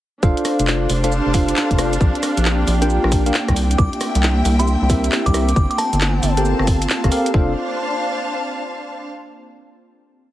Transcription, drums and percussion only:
0.23 kick loud
0.23 shaker soft
0.37 closed hi-hat soft
0.45 cross-stick medium
0.45 open hi-hat loud
0.45 shaker medium
0.59 closed hi-hat medium
0.59 shaker soft
0.67 clap loud
0.67 shaker soft
0.90 open hi-hat loud
0.90 shaker medium
1.04 closed hi-hat medium
1.04 shaker soft
1.12 shaker soft
1.34 kick loud
1.34 open hi-hat loud
1.34 shaker medium
1.49 closed hi-hat medium
1.49 shaker soft
1.56 clap loud
1.56 shaker soft
1.71 kick medium
1.71 closed hi-hat medium
1.79 cross-stick medium
1.79 open hi-hat loud
1.79 shaker medium
1.93 closed hi-hat medium
1.93 shaker soft
2.01 kick loud
2.01 shaker soft
2.15 closed hi-hat soft
2.23 cross-stick medium
2.23 open hi-hat loud
2.23 shaker medium
2.37 closed hi-hat medium
2.37 shaker soft
2.45 clap loud
2.45 shaker soft
2.68 open hi-hat loud
2.68 shaker medium
2.82 closed hi-hat medium
2.82 shaker soft
2.90 shaker soft
3.04 cross-stick medium
3.12 kick loud
3.12 open hi-hat loud
3.12 shaker medium
3.26 closed hi-hat medium
3.26 shaker soft
3.34 clap loud
3.34 shaker soft
3.48 kick medium
3.48 cross-stick medium
3.48 closed hi-hat medium
3.56 open hi-hat loud
3.56 shaker medium
3.71 closed hi-hat medium
3.71 shaker soft
3.79 kick loud
3.79 shaker soft
3.93 closed hi-hat soft
4.01 cross-stick medium
4.01 open hi-hat loud
4.01 shaker medium
4.15 closed hi-hat medium
4.15 shaker soft
4.23 clap loud
4.23 shaker soft
4.45 open hi-hat loud
4.45 shaker medium
4.60 closed hi-hat medium
4.60 shaker soft
4.67 shaker soft
4.90 kick loud
4.90 open hi-hat loud
4.90 shaker medium
5.04 closed hi-hat medium
5.04 shaker soft
5.12 clap loud
5.12 shaker soft
5.26 kick medium
5.26 closed hi-hat medium
5.34 cross-stick medium
5.34 open hi-hat loud
5.34 shaker medium
5.49 closed hi-hat medium
5.49 shaker soft
5.56 kick loud
5.56 shaker soft
5.71 closed hi-hat soft
5.79 cross-stick medium
5.79 open hi-hat loud
5.79 shaker medium
5.93 closed hi-hat medium
5.93 shaker soft
6.01 clap loud
6.01 shaker soft
6.23 open hi-hat loud
6.23 shaker medium
6.37 closed hi-hat medium
6.37 shaker soft
6.45 shaker soft
6.59 cross-stick medium
6.67 kick loud
6.67 open hi-hat loud
6.67 shaker medium
6.82 closed hi-hat medium
6.82 shaker soft
6.90 clap loud
6.90 shaker soft
7.04 kick medium
7.04 cross-stick medium
7.04 closed hi-hat soft
7.12 open hi-hat loud
7.12 shaker medium
7.26 closed hi-hat medium
7.26 shaker soft
7.34 kick loud

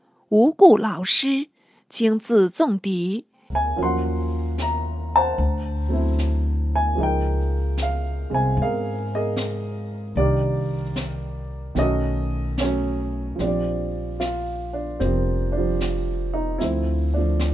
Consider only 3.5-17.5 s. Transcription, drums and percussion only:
3.78 brush sweep soft
4.58 snare soft
4.58 hi-hat pedal medium
5.38 brush sweep soft
6.18 snare soft
6.18 hi-hat pedal soft
6.98 brush sweep soft
7.78 snare soft
7.78 hi-hat pedal soft
8.58 brush sweep soft
9.36 snare soft
9.36 hi-hat pedal soft
10.16 brush sweep soft
10.96 snare soft
10.96 hi-hat pedal soft
11.75 brush sweep soft
11.75 snare soft
12.58 snare soft
12.58 hi-hat pedal soft
13.39 brush sweep soft
13.39 snare soft
14.20 snare soft
14.20 hi-hat pedal soft
15.00 brush sweep soft
15.00 snare soft
15.80 snare soft
15.80 hi-hat pedal soft
16.60 brush sweep soft
16.60 snare soft
17.39 snare soft
17.39 hi-hat pedal soft

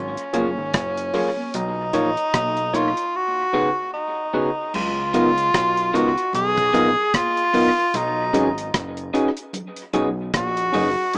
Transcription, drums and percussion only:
0.17 closed hi-hat medium
0.34 closed hi-hat medium
0.34 high conga medium
0.34 low conga medium
0.74 kick loud
0.74 cross-stick loud
0.74 closed hi-hat medium
0.97 closed hi-hat medium
1.14 open hi-hat medium
1.14 low conga medium
1.37 high conga soft
1.54 closed hi-hat medium
1.54 low conga medium
1.93 closed hi-hat medium
1.93 low conga medium
2.17 closed hi-hat medium
2.34 kick medium
2.34 cross-stick loud
2.34 closed hi-hat medium
2.34 high conga soft
2.57 closed hi-hat soft
2.74 closed hi-hat medium
2.97 closed hi-hat medium
4.74 crash loud
4.74 low conga medium
5.14 closed hi-hat medium
5.14 low conga medium
5.38 closed hi-hat medium
5.54 kick loud
5.54 cross-stick loud
5.54 closed hi-hat medium
5.77 closed hi-hat soft
5.95 closed hi-hat medium
6.18 closed hi-hat medium
6.33 closed hi-hat medium
6.33 low conga medium
6.57 kick medium
6.57 closed hi-hat medium
6.73 closed hi-hat medium
6.73 low conga medium
7.13 kick loud
7.13 cross-stick loud
7.13 closed hi-hat loud
7.13 high conga soft
7.37 closed hi-hat medium
7.54 open hi-hat medium
7.54 low conga medium
7.94 closed hi-hat loud
7.94 low conga medium
8.34 closed hi-hat medium
8.34 low conga medium
8.58 closed hi-hat medium
8.74 kick loud
8.74 cross-stick loud
8.74 closed hi-hat medium
8.97 closed hi-hat medium
9.15 closed hi-hat medium
9.37 closed hi-hat medium
9.53 closed hi-hat medium
9.53 low conga medium
9.76 closed hi-hat medium
9.93 closed hi-hat medium
9.93 low conga medium
10.34 kick loud
10.34 cross-stick loud
10.34 closed hi-hat medium
10.34 high conga soft
10.57 closed hi-hat medium
10.74 open hi-hat medium
10.74 low conga medium
11.13 closed hi-hat loud

